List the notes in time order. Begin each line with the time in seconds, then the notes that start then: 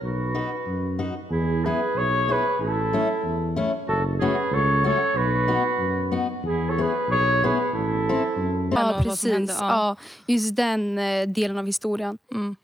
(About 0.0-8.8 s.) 0.02 B1 F#4 B4
0.35 D#4 F#4 B4
0.66 F#2
0.99 D#4 F#4 B4
1.30 E2 E4 G#4
1.65 B3 E4 G#4 B4
1.95 B1 G#4 C#5
2.28 B3 E4 G#4 B4
2.59 A1 E4 A4
2.93 A3 C#4 E4
3.24 E2
3.56 A3 C#4 E4
3.87 F#1 F#4 A4
4.19 A3 C#4 F#4 G#4
4.23 B4
4.51 C#2 A4 C#5
4.84 A3 C#4 F#4 A4 C#5
5.14 B1 F#4 B4
5.48 B3 D#4 F#4
5.78 F#2
6.11 B3 D#4 F#4
6.43 E2 E4 G#4
6.69 A4 C#5
6.78 B3 E4 G#4 B4
7.08 B1 G#4 C#5
7.43 B3 E4 G#4 B4
7.73 A1 E4 A4
8.09 C4 E4 A4
8.36 F#2
8.71 C4 E4 A4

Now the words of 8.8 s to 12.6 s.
ja, och precis, vad som hände. Ja. ja. just den eh, delen av historien. Mm.